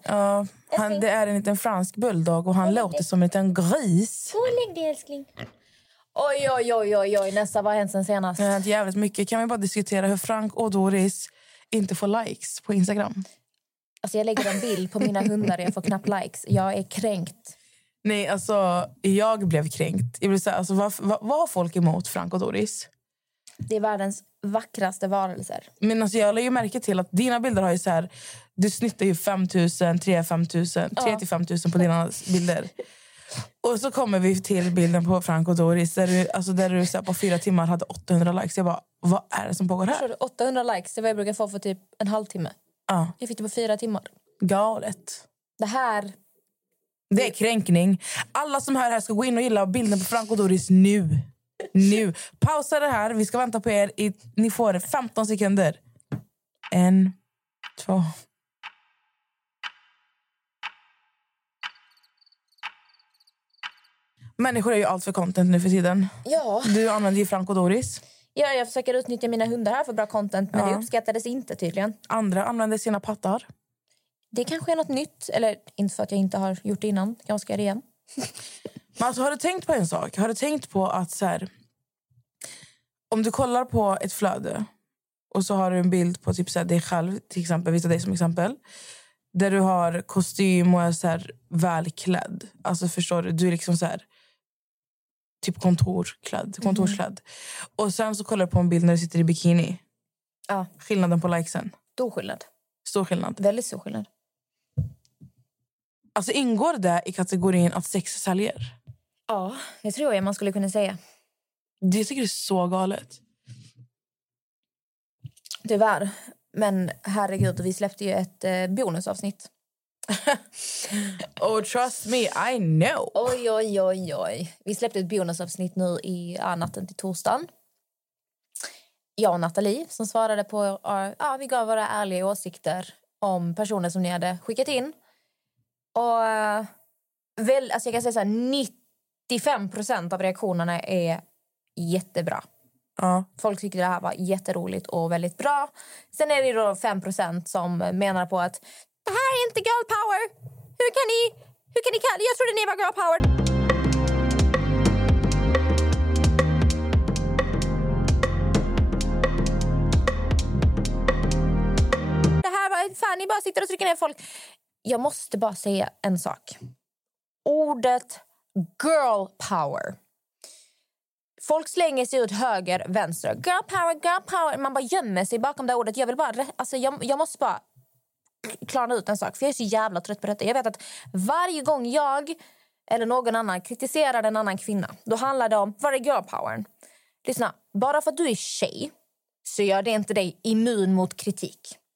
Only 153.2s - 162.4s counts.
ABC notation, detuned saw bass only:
X:1
M:4/4
L:1/16
Q:"Swing 16ths" 1/4=130
K:Fm
V:1 name="Detuned saw bass" clef=bass
C,,8- C,,3 G,,,4- G,,,- | G,,,3 E,,8- E,,2 E,,3 | F,,,12- F,,,2 E,,,2- | E,,,12- E,,,3 C,, |
E,,,8- E,,,3 E,,4- E,, |]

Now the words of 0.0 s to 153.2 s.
Ja, han, det är en liten fransk bulldog och han låter som en liten gris. Gå och lägg dig älskling. Oj, oj, oj, oj, oj. Nessa, vad har hänt sen senast? Det har hänt jävligt mycket. Kan vi bara diskutera hur Frank och Doris inte får likes på Instagram? Alltså, jag lägger en bild på mina hundar jag får knappt likes. Jag är kränkt. Nej, alltså jag blev kränkt. Jag blev så här, alltså, vad, vad, vad har folk emot Frank och Doris? Det är världens vackraste varelser. Men alltså, jag lägger märke till att dina bilder har ju så här... Du snittar ju 5 000, 3 5 000, 3 till 5 000 på dina bilder. Och så kommer vi till bilden på Frank och Doris där du, alltså där du så på fyra timmar hade 800 likes. Jag bara, vad är det som pågår här? du? 800 likes, det vad jag brukar få för typ en halvtimme. Ja, Jag fick det på fyra timmar. galet. Det här... Det är kränkning. Alla som hör här ska gå in och gilla bilden på Frank och Doris nu. Nu. Pausa det här. Vi ska vänta på er. I, ni får 15 sekunder. En, två... Människor är ju allt för content nu för tiden. Ja. Du använder ju Frank och Doris. ja, jag försöker utnyttja mina hundar här för bra content, men Ja. det uppskattades inte tydligen. Andra använder sina pattar. Det kanske är något nytt, eller inte för att jag inte har gjort det innan. Jag ska göra det igen. Men alltså, har du tänkt på en sak? Har du tänkt på att så här, om du kollar på ett flöde och så har du en bild på typ så här, dig själv, till exempel, vi tar dig som exempel, där du har kostym och är så här, välklädd. Alltså förstår du? Du är liksom så här, typ kontorklädd. kontorsklädd. Och sen så kollar du på en bild när du sitter i bikini. Ja, Skillnaden på likesen. stor skillnad. Stor skillnad. Väldigt stor skillnad. Alltså ingår det i kategorin att sex säljer? Ja, det tror jag man skulle kunna säga. Det jag tycker det är så galet. Tyvärr. Men herregud, vi släppte ju ett eh, bonusavsnitt. Oh, trust me, I know. Oj, oj, oj, oj. Vi släppte ett bonusavsnitt nu i ja, natten till torsdagen. Jag och Nathalie som svarade på... ja, Ja, vi gav våra ärliga åsikter om personer som ni hade skickat in. Och eh, väl, alltså jag kan säga så här, 95 procent av reaktionerna är jättebra. Ja. Folk tyckte det här var jätteroligt och väldigt bra. Sen är det då 5% som menar på att det här är inte girl power. Hur kan ni... Hur kan ni kalla, jag trodde ni var girl power.